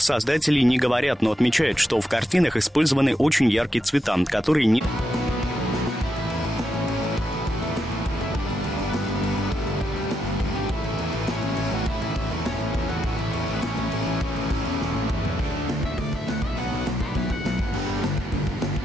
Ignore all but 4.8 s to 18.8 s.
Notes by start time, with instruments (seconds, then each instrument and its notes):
4.82 picked electric bass B1, distorted electric guitar B2 F#3 B3 D4, overdriven electric guitar B2 F#3, kick, crash
4.86 overdriven electric guitar B3, lead electric guitar B3 B4, distorted electric guitar F#4
4.99 picked electric bass B1, kick
5.13 picked electric bass B1, overdriven electric guitar B2 F#3 B3, snare, crash
5.28 picked electric bass B1, kick
5.43 picked electric bass B1, overdriven electric guitar B2 F#3 B3, kick, crash
5.54 picked electric bass B1, lead electric guitar A4
5.71 picked electric bass B1, overdriven electric guitar B2 F#3 B3, snare
5.86 picked electric bass B2, lead electric guitar F#4 F#5, snare
5.98 picked electric bass A1, distorted electric guitar A2 E3 A3 C#4 E4, overdriven electric guitar A2 E3, kick, crash
6.02 overdriven electric guitar A3, lead electric guitar E4 E5
6.16 picked electric bass A1, lead electric guitar E4 E5, crash
6.27 picked electric bass E2, distorted electric guitar A2 E3 A3 C#4 E4, crash
6.44 picked electric bass A1, distorted electric guitar A2 E3 A3, crash
6.58 picked electric bass A1, distorted electric guitar A2 E3 A3 C#4 E4, lead electric guitar C#4 C#5, snare, crash
6.73 picked electric bass A1, crash
6.86 picked electric bass A1, distorted electric guitar A2 E3 A3 C#4 E4, crash
7.01 picked electric bass A1, overdriven electric guitar A2 E3 A3, crash
7.15 picked electric bass A1, distorted electric guitar A2 E3 A3 C#4 E4, overdriven electric guitar A2, lead electric guitar B3 B4, kick, crash
7.19 overdriven electric guitar E3 A3
7.30 picked electric bass A1, crash
7.46 picked electric bass A1, distorted electric guitar A2 E3 A3 C#4 E4, lead electric guitar A3 A4, kick, crash
7.60 picked electric bass E2, distorted electric guitar A2 E3 A3, crash
7.74 picked electric bass E1, distorted electric guitar A2 E3 A3 C#4 E4, snare, crash
7.89 picked electric bass A1, crash
8.04 picked electric bass E2, distorted electric guitar A2 E3 A3 C#4 E4, kick, crash
8.19 picked electric bass F#1, overdriven electric guitar A2 E3 A3, lead electric guitar E4 E5, crash
8.34 picked electric bass G1, distorted electric guitar G2 D3 G3 B3 D4, overdriven electric guitar G2 D3 G3, lead electric guitar D4 D5, kick, crash
8.47 picked electric bass G1, lead electric guitar D4 D5, crash
8.63 picked electric bass D2, distorted electric guitar G2 D3 G3 B3 D4, crash
8.78 picked electric bass G1, distorted electric guitar G2 D3 G3, crash
8.90 picked electric bass G1, distorted electric guitar G2 D3, lead electric guitar B4, crash
8.94 distorted electric guitar G3 B3 D4, lead electric guitar B3, snare
9.07 picked electric bass G1, crash
9.21 picked electric bass G1, distorted electric guitar G2 D3 G3 B3 D4, crash
9.35 picked electric bass G1, overdriven electric guitar G2 D3 G3, crash
9.49 picked electric bass G1, overdriven electric guitar G2 D3 G3, distorted electric guitar G2 D3 G3 B3 D4, lead electric guitar A3 A4, kick, crash
9.66 picked electric bass G1, crash
9.80 picked electric bass G1, distorted electric guitar G2 D3 G3 B3 D4, lead electric guitar G3 G4, kick, crash
9.93 picked electric bass D2, distorted electric guitar D3 G3, crash
9.97 distorted electric guitar G2
10.09 picked electric bass D2, distorted electric guitar G2 D3 G3 B3 D4, snare, crash
10.22 picked electric bass G1
10.26 crash
10.38 picked electric bass D2, distorted electric guitar G2 D3 G3 B3 D4, kick, crash
10.53 picked electric bass G#1, overdriven electric guitar D3 G3, lead electric guitar G4, crash
10.57 overdriven electric guitar G2, lead electric guitar G5
10.67 picked electric bass A1, distorted electric guitar A2 E3 A3 C#4 E4, overdriven electric guitar A2 E3, lead electric guitar E4, kick, crash
10.71 overdriven electric guitar A3, lead electric guitar E5
10.83 picked electric bass A1, lead electric guitar E4 E5, crash
10.97 picked electric bass E2, distorted electric guitar A2 E3 A3 C#4 E4, crash
11.12 picked electric bass A1, distorted electric guitar A2 E3 A3, crash
11.26 picked electric bass A1, distorted electric guitar A2 E3 A3 C#4 E4, snare, crash
11.30 lead electric guitar C#4 C#5
11.42 picked electric bass A1, crash
11.55 picked electric bass A1, distorted electric guitar A2 E3 A3 C#4 E4, crash
11.72 picked electric bass A1, overdriven electric guitar A2 E3 A3, lead electric guitar F#4 F#5, crash
11.85 picked electric bass A1, distorted electric guitar A2 E3 A3 C#4 E4, overdriven electric guitar A2 E3, lead electric guitar E4 E5, kick, crash
11.89 overdriven electric guitar A3
12.01 picked electric bass A1, lead electric guitar E4 E5, crash
12.14 picked electric bass A1, distorted electric guitar A2 E3 A3 C#4 E4, kick, crash
12.30 picked electric bass E2, distorted electric guitar A2 E3 A3, crash
12.44 picked electric bass E1, distorted electric guitar A2 E3 A3 C#4 E4, lead electric guitar C#4 C#5, snare, crash
12.59 picked electric bass A1, crash
12.73 picked electric bass E2, distorted electric guitar A2 E3 A3 C#4 E4, kick, crash
12.89 picked electric bass E2, overdriven electric guitar A2 E3 A3, lead electric guitar F#4 F#5, crash
13.02 picked electric bass A1, distorted electric guitar A2 E3 A3 C#4 E4, overdriven electric guitar A2 E3 A3, kick, crash
13.17 picked electric bass A1, lead electric guitar E4 E5, crash
13.30 picked electric bass E2, distorted electric guitar A2 E3 A3 C#4 E4, lead electric guitar C#4 C#5, crash
13.47 picked electric bass A1, distorted electric guitar A2 E3 A3, crash
13.54 lead electric guitar B3 B4
13.61 picked electric bass A1, distorted electric guitar A2 E3 A3 C#4 E4, lead electric guitar C#4 C#5, snare, crash
13.77 picked electric bass A1, crash
13.89 picked electric bass A1, distorted electric guitar A2 E3 A3 C#4 E4, crash
14.06 picked electric bass A1, overdriven electric guitar A2 E3 A3, crash
14.19 picked electric bass A1, distorted electric guitar A2 E3 A3 C#4 E4, overdriven electric guitar A2, kick, crash
14.23 overdriven electric guitar E3 A3
14.35 picked electric bass A1, crash
14.49 picked electric bass A1, distorted electric guitar A2 E3 A3 C#4 E4, kick, crash
14.65 picked electric bass E2, distorted electric guitar A2 E3 A3, crash
14.78 picked electric bass E1, distorted electric guitar A2 E3 A3 C#4 E4, snare
14.95 picked electric bass A1
15.08 picked electric bass E2, distorted electric guitar A2 E3 A3 C#4 E4, kick, mid tom
15.24 picked electric bass E2, overdriven electric guitar A2 E3 A3, floor tom
15.37 picked electric bass D2, distorted electric guitar D3 F#3 A3 D4, overdriven electric guitar D3 A3 D4, kick, open hi-hat
15.54 picked electric bass D2
15.67 picked electric bass D2, overdriven electric guitar D3 A3, snare, open hi-hat
15.83 picked electric bass D2, lead electric guitar E5, kick
15.98 picked electric bass D2, overdriven electric guitar D3 A3, lead electric guitar D5, kick, open hi-hat
16.13 lead electric guitar E5, kick
16.27 picked electric bass D2, overdriven electric guitar D3 A3, lead electric guitar F#5, snare, open hi-hat
16.39 picked electric bass B1, distorted electric guitar B2 F#3 B3 D4, kick
16.43 lead electric guitar E5
16.55 picked electric bass B1, overdriven electric guitar B2 F#3 B3, lead electric guitar F#5, open hi-hat
16.73 picked electric bass B1, lead electric guitar F#5
16.85 picked electric bass B1, overdriven electric guitar B2 F#3, snare, open hi-hat
17.00 picked electric bass B1, lead electric guitar B4 D5, kick
17.15 picked electric bass B1, overdriven electric guitar B2 F#3, lead electric guitar B4 E5, kick, open hi-hat
17.30 lead electric guitar F#5, kick
17.45 picked electric bass B1, overdriven electric guitar B2 F#3, snare, open hi-hat
17.58 picked electric bass G1, distorted electric guitar G2 D3 G3 B3 D4, kick
17.72 picked electric bass G1, overdriven electric guitar G2 D3 G3, crash
17.88 picked electric bass G1
18.03 picked electric bass G1, overdriven electric guitar G2 D3, snare, open hi-hat
18.18 picked electric bass G1, kick
18.32 picked electric bass G1, overdriven electric guitar G2 D3, kick, open hi-hat
18.47 kick
18.61 picked electric bass G1, overdriven electric guitar G2 D3, snare, open hi-hat
18.74 picked electric bass G1, distorted electric guitar G2 D3 G3 B3, kick
18.78 distorted electric guitar D4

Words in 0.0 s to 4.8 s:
создатели не говорят, но отмечают, что в картинах использованы очень яркие цвета, которые не